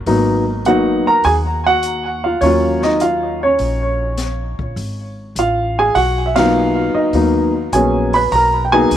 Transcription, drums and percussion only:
0, 0, Header, 1, 2, 480
1, 0, Start_track
1, 0, Tempo, 589391
1, 51, Time_signature, 4, 2, 24, 8
1, 7297, End_track
2, 0, Start_track
2, 0, Title_t, "Drums"
2, 52, Note_on_c, 9, 46, 43
2, 134, Note_off_c, 9, 46, 0
2, 531, Note_on_c, 9, 42, 47
2, 613, Note_off_c, 9, 42, 0
2, 1007, Note_on_c, 9, 46, 39
2, 1088, Note_off_c, 9, 46, 0
2, 1488, Note_on_c, 9, 42, 46
2, 1569, Note_off_c, 9, 42, 0
2, 1966, Note_on_c, 9, 46, 44
2, 2047, Note_off_c, 9, 46, 0
2, 2298, Note_on_c, 9, 38, 39
2, 2380, Note_off_c, 9, 38, 0
2, 2443, Note_on_c, 9, 42, 47
2, 2525, Note_off_c, 9, 42, 0
2, 2921, Note_on_c, 9, 46, 41
2, 3003, Note_off_c, 9, 46, 0
2, 3401, Note_on_c, 9, 42, 45
2, 3402, Note_on_c, 9, 38, 34
2, 3482, Note_off_c, 9, 42, 0
2, 3484, Note_off_c, 9, 38, 0
2, 3738, Note_on_c, 9, 36, 46
2, 3819, Note_off_c, 9, 36, 0
2, 3885, Note_on_c, 9, 46, 42
2, 3966, Note_off_c, 9, 46, 0
2, 4366, Note_on_c, 9, 42, 47
2, 4447, Note_off_c, 9, 42, 0
2, 4847, Note_on_c, 9, 46, 40
2, 4929, Note_off_c, 9, 46, 0
2, 5178, Note_on_c, 9, 51, 60
2, 5180, Note_on_c, 9, 38, 69
2, 5260, Note_off_c, 9, 51, 0
2, 5261, Note_off_c, 9, 38, 0
2, 5807, Note_on_c, 9, 46, 42
2, 5889, Note_off_c, 9, 46, 0
2, 6293, Note_on_c, 9, 42, 47
2, 6374, Note_off_c, 9, 42, 0
2, 6624, Note_on_c, 9, 46, 37
2, 6705, Note_off_c, 9, 46, 0
2, 6775, Note_on_c, 9, 46, 41
2, 6856, Note_off_c, 9, 46, 0
2, 7258, Note_on_c, 9, 42, 46
2, 7297, Note_off_c, 9, 42, 0
2, 7297, End_track
0, 0, End_of_file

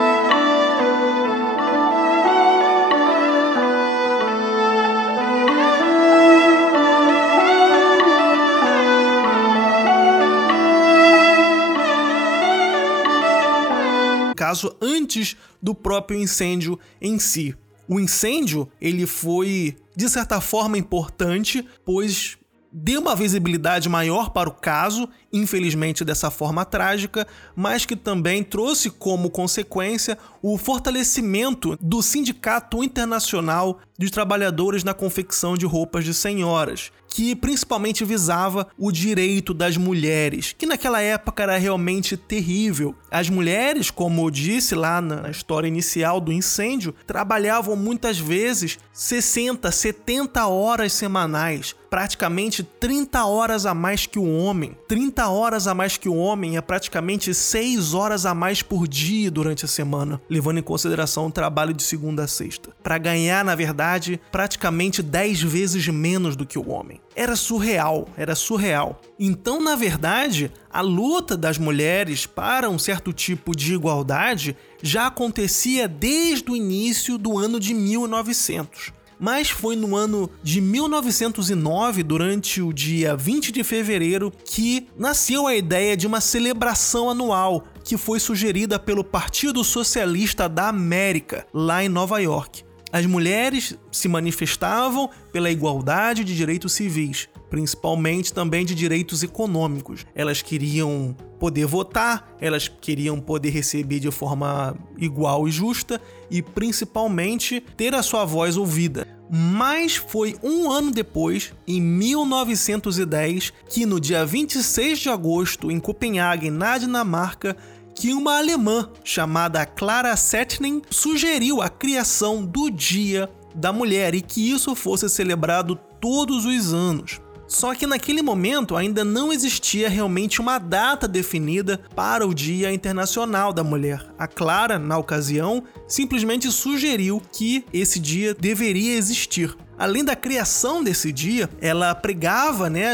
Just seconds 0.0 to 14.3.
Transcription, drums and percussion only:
0, 0, Header, 1, 2, 480
1, 0, Start_track
1, 0, Tempo, 645856
1, 228, Time_signature, 4, 2, 24, 8
1, 3594, Tempo, 628931
1, 8874, Tempo, 647249
1, 10789, End_track
2, 0, Start_track
2, 0, Title_t, "Drums"
2, 233, Note_on_c, 9, 76, 61
2, 307, Note_off_c, 9, 76, 0
2, 1178, Note_on_c, 9, 76, 40
2, 1252, Note_off_c, 9, 76, 0
2, 1674, Note_on_c, 9, 77, 42
2, 1748, Note_off_c, 9, 77, 0
2, 2164, Note_on_c, 9, 76, 56
2, 2238, Note_off_c, 9, 76, 0
2, 2650, Note_on_c, 9, 77, 40
2, 2724, Note_off_c, 9, 77, 0
2, 3125, Note_on_c, 9, 76, 42
2, 3200, Note_off_c, 9, 76, 0
2, 3602, Note_on_c, 9, 77, 41
2, 3678, Note_off_c, 9, 77, 0
2, 4085, Note_on_c, 9, 76, 61
2, 4161, Note_off_c, 9, 76, 0
2, 4574, Note_on_c, 9, 77, 39
2, 4650, Note_off_c, 9, 77, 0
2, 5053, Note_on_c, 9, 76, 44
2, 5130, Note_off_c, 9, 76, 0
2, 5531, Note_on_c, 9, 77, 46
2, 5607, Note_off_c, 9, 77, 0
2, 6008, Note_on_c, 9, 76, 64
2, 6084, Note_off_c, 9, 76, 0
2, 6480, Note_on_c, 9, 77, 42
2, 6557, Note_off_c, 9, 77, 0
2, 6957, Note_on_c, 9, 76, 47
2, 7033, Note_off_c, 9, 76, 0
2, 7432, Note_on_c, 9, 77, 48
2, 7508, Note_off_c, 9, 77, 0
2, 7913, Note_on_c, 9, 76, 64
2, 7989, Note_off_c, 9, 76, 0
2, 8395, Note_on_c, 9, 77, 44
2, 8472, Note_off_c, 9, 77, 0
2, 8874, Note_on_c, 9, 76, 43
2, 8948, Note_off_c, 9, 76, 0
2, 9836, Note_on_c, 9, 76, 62
2, 9910, Note_off_c, 9, 76, 0
2, 10321, Note_on_c, 9, 77, 45
2, 10395, Note_off_c, 9, 77, 0
2, 10789, End_track
0, 0, End_of_file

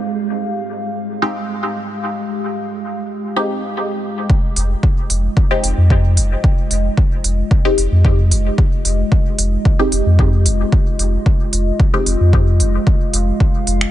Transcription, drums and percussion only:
0, 0, Header, 1, 2, 480
1, 0, Start_track
1, 0, Key_signature, -4, "minor"
1, 0, Tempo, 535714
1, 10, Time_signature, 4, 2, 24, 8
1, 12462, End_track
2, 0, Start_track
2, 0, Title_t, "Drums"
2, 3849, Note_on_c, 9, 36, 111
2, 3939, Note_off_c, 9, 36, 0
2, 4090, Note_on_c, 9, 46, 83
2, 4179, Note_off_c, 9, 46, 0
2, 4329, Note_on_c, 9, 36, 99
2, 4419, Note_off_c, 9, 36, 0
2, 4569, Note_on_c, 9, 46, 84
2, 4659, Note_off_c, 9, 46, 0
2, 4809, Note_on_c, 9, 36, 108
2, 4899, Note_off_c, 9, 36, 0
2, 5050, Note_on_c, 9, 46, 80
2, 5140, Note_off_c, 9, 46, 0
2, 5289, Note_on_c, 9, 36, 106
2, 5379, Note_off_c, 9, 36, 0
2, 5530, Note_on_c, 9, 46, 84
2, 5619, Note_off_c, 9, 46, 0
2, 5769, Note_on_c, 9, 36, 120
2, 5859, Note_off_c, 9, 36, 0
2, 6010, Note_on_c, 9, 46, 80
2, 6100, Note_off_c, 9, 46, 0
2, 6249, Note_on_c, 9, 36, 105
2, 6339, Note_off_c, 9, 36, 0
2, 6490, Note_on_c, 9, 46, 86
2, 6579, Note_off_c, 9, 46, 0
2, 6729, Note_on_c, 9, 36, 115
2, 6819, Note_off_c, 9, 36, 0
2, 6970, Note_on_c, 9, 46, 81
2, 7059, Note_off_c, 9, 46, 0
2, 7209, Note_on_c, 9, 36, 104
2, 7299, Note_off_c, 9, 36, 0
2, 7450, Note_on_c, 9, 46, 86
2, 7539, Note_off_c, 9, 46, 0
2, 7689, Note_on_c, 9, 36, 120
2, 7779, Note_off_c, 9, 36, 0
2, 7930, Note_on_c, 9, 46, 79
2, 8020, Note_off_c, 9, 46, 0
2, 8169, Note_on_c, 9, 36, 103
2, 8259, Note_off_c, 9, 36, 0
2, 8409, Note_on_c, 9, 46, 87
2, 8499, Note_off_c, 9, 46, 0
2, 8649, Note_on_c, 9, 36, 114
2, 8739, Note_off_c, 9, 36, 0
2, 8889, Note_on_c, 9, 46, 82
2, 8979, Note_off_c, 9, 46, 0
2, 9129, Note_on_c, 9, 36, 109
2, 9219, Note_off_c, 9, 36, 0
2, 9369, Note_on_c, 9, 46, 83
2, 9459, Note_off_c, 9, 46, 0
2, 9609, Note_on_c, 9, 36, 122
2, 9699, Note_off_c, 9, 36, 0
2, 9850, Note_on_c, 9, 46, 80
2, 9939, Note_off_c, 9, 46, 0
2, 10089, Note_on_c, 9, 36, 104
2, 10179, Note_off_c, 9, 36, 0
2, 10330, Note_on_c, 9, 46, 86
2, 10419, Note_off_c, 9, 46, 0
2, 10569, Note_on_c, 9, 36, 119
2, 10659, Note_off_c, 9, 36, 0
2, 10809, Note_on_c, 9, 46, 81
2, 10899, Note_off_c, 9, 46, 0
2, 11049, Note_on_c, 9, 36, 107
2, 11139, Note_off_c, 9, 36, 0
2, 11289, Note_on_c, 9, 46, 82
2, 11379, Note_off_c, 9, 46, 0
2, 11529, Note_on_c, 9, 36, 113
2, 11619, Note_off_c, 9, 36, 0
2, 11769, Note_on_c, 9, 46, 82
2, 11859, Note_off_c, 9, 46, 0
2, 12009, Note_on_c, 9, 36, 99
2, 12099, Note_off_c, 9, 36, 0
2, 12250, Note_on_c, 9, 46, 79
2, 12339, Note_off_c, 9, 46, 0
2, 12376, Note_on_c, 9, 26, 72
2, 12462, Note_off_c, 9, 26, 0
2, 12462, End_track
0, 0, End_of_file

